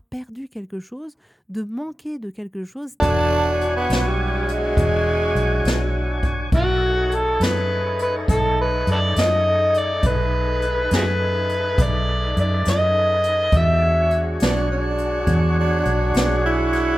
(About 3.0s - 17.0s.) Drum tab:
HH |x-xx-xx-xx-x|x-xx-xx-xx-x|x-xx-xx-xx-x|x-xx-xx-xx-x|
SD |---o-----o--|---o-----o--|---o-----o--|---o-----o-o|
BD |o-----o----o|o-----o-----|o-----o-----|o-----o-----|